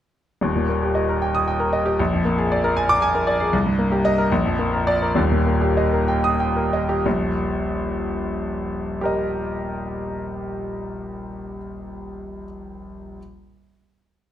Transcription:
grand piano
0.41 D#1 D#2
0.56 A#2
0.69 A#3
0.82 G4
0.95 D#5
1.09 A#4
1.22 G5
1.35 D#6
1.48 G5
1.60 A#4
1.73 D#5
1.86 G4
1.99 A#1
2.13 F2
2.25 A#3
2.38 G#4
2.52 D5
2.64 A#4
2.77 G#5
2.89 D6
3.02 G#5
3.15 A#4
3.27 D5
3.40 G#4
3.53 C2
3.66 G2
3.79 A#3
3.92 G4
4.05 D#5
4.18 A#4
4.32 A#1
4.45 F2
4.59 A#3
4.73 A#4
4.87 D5
5.02 A#4
5.15 D#1 D#2
5.32 A#2
5.47 A#3
5.61 G4
5.77 D#5
5.93 A#4
6.08 G5
6.24 D#6
6.40 G5
6.56 A#4
6.73 D#5
6.89 G4
7.06 D#1 A#1
9.01 G4 A#4
9.05 D#5

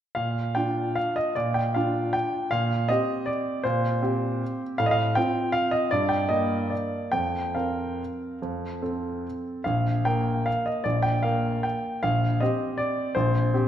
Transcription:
upright piano
0.15 A#2 F5
0.55 D4 F4 G5
0.95 F5
1.16 D#5
1.35 A#2 D5
1.54 G5
1.74 D4 F4 F5
2.13 G5
2.51 A#2 F5
2.88 C4 G4 D#5
3.26 D5
3.64 A#2 C5
4.02 C4 G4
4.78 A2 F5
4.86 D#5
4.91 F5
5.15 C4 F4 G5
5.52 F5
5.71 D#5
5.91 G2 D5
6.09 G5
6.29 A#3 A#4 D#5
6.70 D5
7.12 F2 G5
7.55 C4 A#4 F5
8.42 F2
8.82 C4 A4
9.64 A#1 F5
10.05 A#3 A#4 G5
10.46 F5
10.66 D#5
10.84 A#1 D5
11.03 G5
11.23 A#3 A#4 F5
11.63 G5
12.03 A#1 F5
12.40 C4 G4 D#5
12.78 D5
13.15 A#1 C5
13.54 C4 G4

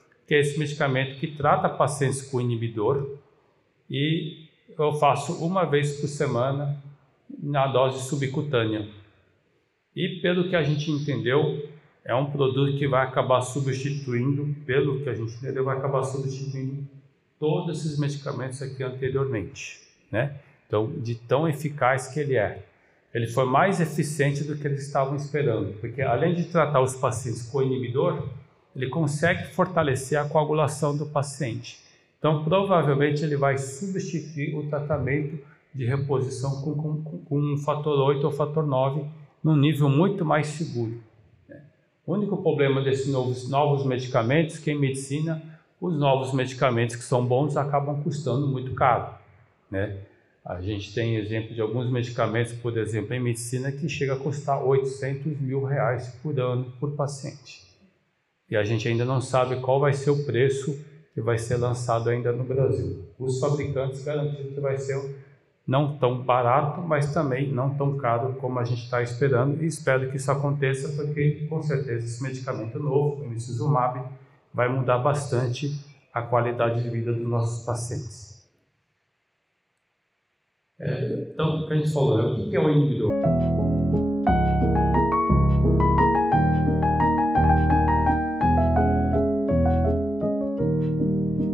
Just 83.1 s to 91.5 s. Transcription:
grand piano
Already playing: G#3 C#4 G#4 C#5
83.24 E1 E2 E5
83.58 G#3 C#4 G#4
83.93 G#3 C#4 G#4
84.27 C#1 C#2 F#5
84.61 A#3 E4 G#4
84.75 G#5
84.94 A#3 E4 G#4 A#5
85.12 C#6
85.29 C#1 C#2
85.64 A#3 E4 G#4
85.80 B5
85.98 A#3 E4 G#4 A#5
86.15 G#5
86.32 D#1 D#2 G5
86.66 A#3 D#4
86.83 G#5
87.00 A#3 D#4 A#5
87.18 G#5
87.35 D#1 D#2 G5
87.44 G#5
87.49 G5
87.70 A#3 D#4 G#5
87.88 A#5
88.06 A#3 D#4 G5
88.41 E1 E2 G#5
88.57 E5
88.76 G#3 C#4 G#4 F#5
89.13 G#3 C#4 G#4 E5
89.48 E1 E2 C#5
89.65 F#5
89.84 G#3 C#4 G#4 E5
90.21 G#3 C#4 G#4 D#5
90.41 C#5
90.58 D#1 D#2 A#4
90.99 G3 A#3 D#4
91.38 G3 A#3 D#4

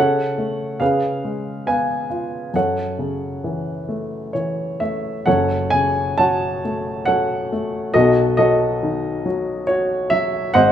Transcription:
grand piano
Already playing: C#3 F#5
0.00 A4 C#5
0.38 A3
0.80 C#3 G#4 B4 F5
1.25 G#3
1.67 B3 B4 F5 G#5
2.10 F4
2.54 F#2 A4 C#5 F#5
2.99 C#3
3.44 E3
3.89 A3
4.33 E3 C#5
4.80 A3 E5
5.26 F#1 F#2 A4 C#5 F#5
5.70 C#3 G#5
6.18 F#3 C#5 F#5 A5
6.65 A3
7.05 F#3 A4 C#5 F#5
7.52 A3
7.94 B1 B2 F#4 A4 D#5
8.37 F#3 F#4 A4 D#5
8.83 D#3
9.26 F#3
9.67 F#4 C#5
10.10 F#3 E5
10.54 G#1 G#2 C5 D#5 F#5

